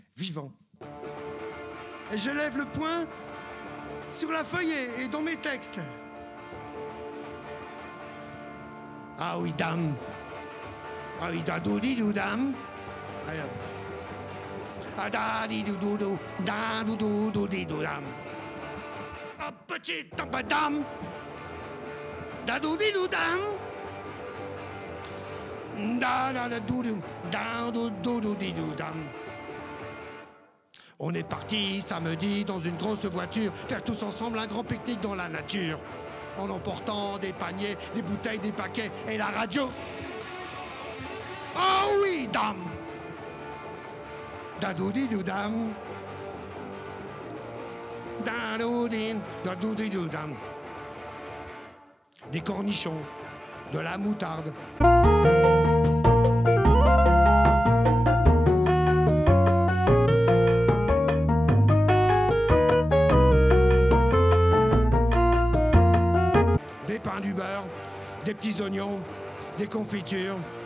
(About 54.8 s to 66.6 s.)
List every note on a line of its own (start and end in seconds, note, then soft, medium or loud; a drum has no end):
54.80 54.99 A#1 loud
54.80 55.00 F4 medium
54.80 55.06 F4 loud
54.80 55.00 F5 medium
54.80 high conga soft
54.84 55.00 F6 medium
54.84 maracas medium
55.03 55.98 D#2 medium
55.03 55.20 A#3 medium
55.03 55.24 G#4 medium
55.03 55.20 A#4 medium
55.03 55.20 A#5 medium
55.03 cowbell medium
55.03 high conga medium
55.03 low agogo medium
55.03 maracas medium
55.24 55.57 F3 medium
55.24 55.57 F4 medium
55.24 55.81 A#4 loud
55.24 55.57 F5 medium
55.24 cowbell medium
55.24 high conga medium
55.24 maracas soft
55.44 cowbell medium
55.44 high conga soft
55.44 low agogo loud
55.44 maracas medium
55.64 55.97 A#3 medium
55.64 55.97 A#4 medium
55.64 55.98 A#5 medium
55.64 high conga soft
55.84 cowbell medium
55.84 high conga medium
55.84 low agogo medium
55.84 maracas medium
56.04 56.61 A#1 loud
56.04 56.37 A#3 medium
56.04 56.38 A#4 medium
56.04 56.38 A#5 medium
56.04 high conga loud
56.04 low conga medium
56.04 low agogo loud
56.04 maracas soft
56.24 cowbell loud
56.24 high conga soft
56.24 low agogo medium
56.24 maracas medium
56.45 56.78 F4 medium
56.45 56.58 A#4 medium
56.45 56.78 F5 medium
56.45 56.78 F6 medium
56.45 high conga soft
56.57 56.68 G4 medium
56.65 57.60 C#2 loud
56.65 56.76 G#4 medium
56.65 cowbell medium
56.65 high conga medium
56.65 low timbale medium
56.65 low agogo loud
56.65 maracas medium
56.74 56.83 B4 medium
56.81 57.01 C4 medium
56.81 56.89 D5 medium
56.85 57.02 C5 medium
56.85 56.96 F5 loud
56.85 57.02 C6 medium
56.85 cowbell medium
56.85 maracas soft
56.98 57.93 F5 loud
57.05 57.22 F3 medium
57.05 57.22 F4 medium
57.05 57.22 F5 medium
57.05 cowbell loud
57.05 high conga soft
57.05 low agogo medium
57.05 maracas medium
57.26 57.58 G#3 medium
57.26 57.58 G#4 medium
57.26 57.59 G#5 medium
57.26 high conga soft
57.26 low agogo loud
57.26 maracas medium
57.45 cowbell medium
57.45 high conga loud
57.45 low agogo medium
57.45 maracas medium
57.65 58.22 A#1 medium
57.65 57.99 A#3 medium
57.65 57.99 A#4 medium
57.65 57.99 A#5 medium
57.65 cowbell medium
57.65 high conga soft
57.65 maracas soft
57.85 cowbell loud
57.85 high conga soft
57.85 high timbale medium
57.85 low agogo loud
57.85 maracas medium
58.06 58.23 F4 medium
58.06 58.23 F5 medium
58.06 58.23 F6 medium
58.06 high conga soft
58.06 high timbale loud
58.06 maracas medium
58.25 59.20 D#2 medium
58.25 58.43 A#3 medium
58.25 58.43 A#4 medium
58.25 58.43 A#5 medium
58.25 cowbell medium
58.25 high bongo medium
58.25 high conga medium
58.25 low timbale medium
58.25 low agogo medium
58.25 maracas medium
58.46 58.63 F#3 medium
58.46 58.63 F#4 medium
58.46 58.63 F#5 medium
58.46 cowbell medium
58.46 low bongo medium
58.46 high conga medium
58.46 low timbale medium
58.46 maracas soft
58.66 59.10 F#4 medium
58.66 high bongo medium
58.66 high conga soft
58.66 high timbale medium
58.66 maracas medium
58.86 59.20 F#4 medium
58.86 59.20 F#5 medium
58.86 59.20 F#6 medium
58.86 high conga soft
58.86 high timbale medium
58.86 maracas soft
59.06 59.29 D#4 medium
59.06 high bongo medium
59.06 high conga medium
59.06 low timbale medium
59.06 maracas medium
59.26 59.84 F#2 medium
59.26 59.60 C#4 medium
59.26 59.70 F4 medium
59.26 59.60 C#5 medium
59.26 59.60 C#6 medium
59.26 high conga medium
59.26 low conga medium
59.26 high timbale medium
59.26 maracas soft
59.46 high bongo medium
59.46 high conga soft
59.46 high timbale medium
59.46 maracas medium
59.68 59.84 F#4 medium
59.68 59.89 F#4 medium
59.68 59.84 F#5 medium
59.68 59.84 F#6 medium
59.68 high conga soft
59.68 maracas soft
59.87 60.82 A#1 medium
59.87 60.21 C#4 medium
59.87 60.07 G#4 loud
59.87 60.21 C#5 medium
59.87 60.21 C#6 medium
59.87 high bongo medium
59.87 low bongo medium
59.87 high conga medium
59.87 high timbale medium
59.87 low timbale medium
59.87 maracas medium
60.08 61.25 A#4 loud
60.08 high conga medium
60.08 maracas soft
60.28 60.61 F3 medium
60.28 60.61 F4 medium
60.28 60.61 F5 medium
60.28 high bongo medium
60.28 high conga soft
60.28 high timbale medium
60.28 maracas medium
60.47 high bongo soft
60.47 high conga soft
60.47 high timbale medium
60.47 maracas soft
60.68 60.85 G#3 medium
60.68 60.85 G#4 medium
60.68 60.85 G#5 medium
60.68 high bongo medium
60.68 high conga loud
60.68 low timbale medium
60.68 maracas medium
60.88 61.45 D#2 medium
60.88 61.22 C#4 medium
60.88 61.22 C#5 medium
60.88 61.22 C#6 medium
60.88 high bongo soft
60.88 high timbale medium
60.88 maracas soft
61.08 high bongo medium
61.08 high conga soft
61.08 high timbale medium
61.08 maracas medium
61.28 61.62 A#3 medium
61.28 61.62 A#4 medium
61.28 61.62 A#5 medium
61.28 high conga soft
61.28 maracas soft
61.48 62.44 G#1 medium
61.48 high bongo medium
61.48 low bongo medium
61.48 high conga medium
61.48 high timbale medium
61.48 low timbale medium
61.48 maracas medium
61.68 62.02 D#4 medium
61.68 62.03 D#5 medium
61.68 62.03 D#6 medium
61.68 high bongo soft
61.68 high conga medium
61.68 high timbale medium
61.68 maracas soft
61.88 62.27 F#4 loud
61.88 high bongo medium
61.88 high conga soft
61.88 high timbale medium
61.88 maracas medium
62.09 62.43 G#4 medium
62.09 62.43 G#5 medium
62.09 62.43 G#6 medium
62.09 high conga soft
62.09 high timbale medium
62.09 maracas soft
62.29 62.49 A#4 medium
62.29 high bongo medium
62.29 high conga medium
62.29 low timbale medium
62.29 maracas medium
62.48 63.06 D#2 medium
62.48 62.83 D#4 medium
62.48 62.69 B4 medium
62.48 62.83 D#5 medium
62.48 62.84 D#6 medium
62.48 high conga medium
62.48 low conga medium
62.48 high timbale medium
62.48 maracas soft
62.69 62.80 B4 loud
62.69 high bongo medium
62.69 high conga soft
62.69 low conga medium
62.69 high timbale medium
62.69 maracas medium
62.90 63.07 G#4 medium
62.90 63.14 C#5 medium
62.90 63.07 G#5 medium
62.90 63.08 G#6 medium
62.90 high conga soft
62.90 maracas soft
63.09 64.06 C2 medium
63.09 63.44 D#4 medium
63.09 63.33 B4 loud
63.09 63.44 D#5 medium
63.09 63.44 D#6 medium
63.09 high bongo medium
63.09 low bongo medium
63.09 high conga medium
63.09 high timbale medium
63.09 low timbale medium
63.09 maracas medium
63.31 64.12 A#4 loud
63.31 high conga medium
63.31 maracas soft
63.50 63.84 F#3 medium
63.50 63.84 F#4 medium
63.50 63.84 F#5 medium
63.50 high bongo medium
63.50 high conga soft
63.50 high timbale medium
63.50 maracas medium
63.70 high bongo soft
63.70 high conga soft
63.70 high timbale medium
63.70 maracas soft
63.91 64.08 A#3 medium
63.91 64.08 A#4 medium
63.91 64.09 A#5 medium
63.91 high bongo medium
63.91 high conga medium
63.91 low timbale medium
63.91 maracas medium
64.11 64.50 F2 medium
64.11 64.45 C4 medium
64.11 64.89 A4 medium
64.11 64.45 C5 medium
64.11 64.45 C6 medium
64.11 high bongo soft
64.11 high timbale medium
64.11 maracas soft
64.31 high bongo medium
64.31 high conga soft
64.31 high timbale medium
64.31 maracas medium
64.51 64.71 C2 medium
64.51 64.86 A3 medium
64.51 64.86 A4 medium
64.51 64.86 A5 medium
64.51 high conga soft
64.51 high timbale medium
64.51 maracas soft
64.71 65.67 A#1 medium
64.71 high bongo medium
64.71 low bongo medium
64.71 high conga medium
64.71 low timbale medium
64.71 maracas medium
64.92 65.26 A#3 medium
64.92 65.26 A#4 medium
64.92 65.26 A#5 medium
64.92 high bongo soft
64.92 high conga medium
64.92 low timbale medium
64.92 maracas soft
65.12 65.56 F4 medium
65.12 high bongo medium
65.12 high conga soft
65.12 high timbale medium
65.12 maracas medium
65.32 65.66 F4 medium
65.32 65.66 F5 medium
65.32 65.67 F6 medium
65.32 high conga soft
65.32 high timbale medium
65.32 maracas soft
65.53 65.74 D#4 medium
65.53 high bongo medium
65.53 high conga medium
65.53 low timbale medium
65.53 maracas medium
65.73 66.30 F2 medium
65.73 66.07 A#3 medium
65.73 66.18 F4 medium
65.73 66.07 A#4 medium
65.73 66.07 A#5 medium
65.73 high conga medium
65.73 low conga medium
65.73 high timbale medium
65.73 maracas soft
65.94 high bongo medium
65.94 high conga soft
65.94 low conga medium
65.94 high timbale medium
65.94 maracas medium
66.14 66.30 F4 medium
66.14 66.35 F#4 medium
66.14 66.31 F5 medium
66.14 66.31 F6 medium
66.14 high conga soft
66.14 maracas soft
66.34 66.58 F2 medium
66.34 66.58 A#3 medium
66.34 66.41 G#4 medium
66.34 66.58 A#4 medium
66.34 66.58 A#5 medium
66.34 high bongo medium
66.34 low bongo medium
66.34 high conga medium
66.34 high timbale medium
66.34 low timbale medium
66.34 maracas medium
66.47 66.58 G#4 medium
66.54 high conga medium
66.54 maracas soft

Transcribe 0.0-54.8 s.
vivant. Et je lève le poing sur la feuille et dans mes textes. Ah oui, dame. Ah oui, da dou di dame. Ah da di dou. Ah petite dame. Da dou di. Da da da. On est parti samedi dans une grosse voiture, faire tous ensemble un grand pique-nique dans la nature en emportant des paniers, des bouteilles, des paquets et la radio. Oh oui, dame. Dadoudi dou dame Dadoudi dadoudi dou dame Des cornichons, de la moutarde,